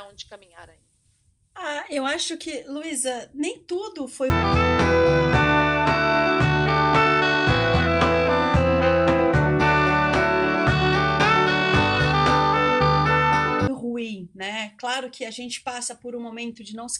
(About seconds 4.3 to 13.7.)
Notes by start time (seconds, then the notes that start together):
Already playing: E2 B2 E3 G3 B3 E4
4.30 A4
4.39 E3 G3 B3 E4
4.43 G4
4.51 E2, cajon bass, tambourine
4.55 A4
4.65 E3 G3 B3 E4, tambourine
4.79 E2 B2 E3 G3 B3 E4 B4, cajon slap, tambourine
5.05 D2 E3 G3 B3 E4, cajon slap, tambourine
5.20 E3 G3 B3 E4
5.32 D2 D3 A3 D4 F#4, cajon bass
5.59 D3 A3 D4 F#4, cajon slap
5.85 D3 A3 D4 E4 F#4, cajon slap
6.12 D3 A3 D4 F#4, cajon slap
6.26 A3 D4 F#4
6.40 D2 F#4, cajon bass
6.52 A3 D4 F#4
6.65 D3 A3 D4 F#4 G4
6.93 D3 A3 D4 F#4 A4, cajon slap
7.05 D3 A3 D4 F#4
7.19 D3 A3 D4 F#4, cajon slap
7.32 A3 D4 F#4
7.47 A1 A2 E3 B3 C4 E4, cajon bass
7.73 E2 E3 B3 C4 E4, cajon bass
7.86 E4
8.00 A2 E3 B3 C4 E4, cajon slap
8.25 E3 B3 C4 D4 E4, cajon slap
8.39 B3 C4 E4
8.54 E2 C4, cajon bass
8.66 B3 C4 E4
8.78 E3 B3 C4 E4
8.82 C4
9.06 A2 E3 B3 C4 E4, cajon slap
9.18 A2 E3 B3 C4 E4
9.32 D2 D3 F#3 A3 D4 F#4, cajon bass
9.46 A3 D4 F#4
9.60 D2 D3 F#3 A3 D4 F#4, tambourine
9.86 F#3 A3 D4 F#4, tambourine
10.12 D3 F#3 A3 D4 E4 F#4, cajon slap, tambourine
10.40 F#3 A3 D4 F#4, cajon slap
10.54 A3 D4 F#4
10.67 D2 F#4, cajon bass
10.81 A3 D4 F#4
10.93 F#3 A3 D4 F#4 G4, tambourine
11.19 D3 F#3 A3 D4 F#4 A4, cajon slap, tambourine
11.34 D3 F#3 A3 D4 F#4
11.46 F#3 A3 D4 F#4, cajon slap, tambourine
11.50 F#4
11.60 A3 D4 F#4
11.73 G1 G3 B3 D4 A4, cajon bass, tambourine
12.00 D2 G3 B3 D4 A4, cajon bass, tambourine
12.13 G4
12.26 G3 B3 D4 A4, cajon slap, tambourine
12.53 G3 B3 D4 A4, cajon slap
12.67 B3 D4 A4
12.79 D2 G4, cajon slap
12.93 B3 D4 A4
13.06 G3 B3 D4 A4, cajon slap, tambourine
13.32 G3 B3 D4 A4, cajon slap, tambourine
13.46 G3 B3 D4 A4
13.59 G1 G3 B3 D4 A4, cajon slap, tambourine